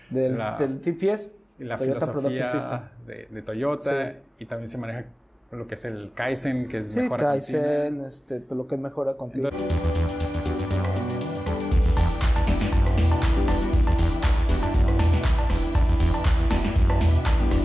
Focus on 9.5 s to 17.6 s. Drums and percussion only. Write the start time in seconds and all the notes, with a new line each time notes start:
9.59 closed hi-hat, shaker
9.70 closed hi-hat, shaker
9.84 closed hi-hat, shaker
9.95 closed hi-hat, shaker
10.09 closed hi-hat, shaker
10.20 closed hi-hat, shaker
10.34 closed hi-hat, shaker
10.45 closed hi-hat, shaker
10.59 closed hi-hat, shaker
10.71 closed hi-hat, shaker
10.85 cross-stick, closed hi-hat, shaker
10.96 closed hi-hat, shaker
11.10 closed hi-hat, shaker
11.21 closed hi-hat, shaker
11.35 closed hi-hat, shaker
11.46 cross-stick, closed hi-hat, shaker
11.60 closed hi-hat, shaker
11.72 kick, closed hi-hat, ride, shaker
11.85 closed hi-hat, shaker
11.97 closed hi-hat, open hi-hat, cowbell
12.11 closed hi-hat, shaker
12.22 kick, snare, clap, closed hi-hat, ride, shaker
12.36 closed hi-hat, cowbell, shaker
12.47 snare, closed hi-hat, open hi-hat
12.61 snare, closed hi-hat, shaker
12.72 kick, closed hi-hat, ride, cowbell, shaker
12.86 cross-stick, closed hi-hat, shaker
12.98 snare, closed hi-hat, open hi-hat
13.12 closed hi-hat, cowbell, shaker
13.23 kick, snare, clap, closed hi-hat, ride, shaker
13.37 closed hi-hat, shaker
13.48 cross-stick, snare, closed hi-hat, open hi-hat, cowbell
13.62 closed hi-hat, shaker
13.73 kick, closed hi-hat, ride, shaker
13.87 closed hi-hat, cowbell, shaker
13.98 closed hi-hat, open hi-hat
14.12 closed hi-hat, shaker
14.23 kick, snare, clap, closed hi-hat, ride, cowbell, shaker
14.38 closed hi-hat, shaker
14.49 closed hi-hat, open hi-hat
14.63 closed hi-hat, cowbell, shaker
14.74 kick, closed hi-hat, ride, shaker
14.88 cross-stick, closed hi-hat, shaker
14.99 snare, closed hi-hat, open hi-hat, cowbell
15.13 snare, closed hi-hat, shaker
15.24 kick, snare, clap, closed hi-hat, ride, shaker
15.38 closed hi-hat, cowbell, shaker
15.50 cross-stick, snare, closed hi-hat, open hi-hat
15.64 closed hi-hat, shaker
15.74 kick, closed hi-hat, ride, cowbell, shaker
15.89 closed hi-hat, shaker
16.00 closed hi-hat, open hi-hat
16.14 cowbell, shaker
16.25 kick, snare, clap, closed hi-hat, ride, shaker
16.39 closed hi-hat, shaker
16.50 snare, closed hi-hat, open hi-hat, cowbell
16.64 snare, shaker
16.76 kick, closed hi-hat, ride, shaker
16.90 cross-stick, closed hi-hat, cowbell, shaker
17.01 snare, closed hi-hat, open hi-hat
17.15 shaker
17.26 kick, snare, clap, closed hi-hat, ride, cowbell, shaker
17.40 closed hi-hat, shaker
17.51 cross-stick, snare, closed hi-hat, open hi-hat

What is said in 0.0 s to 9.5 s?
Del, la, del TPS. La filosofía de, de, Toyota y también se maneja lo que es el Kaizen, que es sí, Kaizen, este, lo que es mejora continua.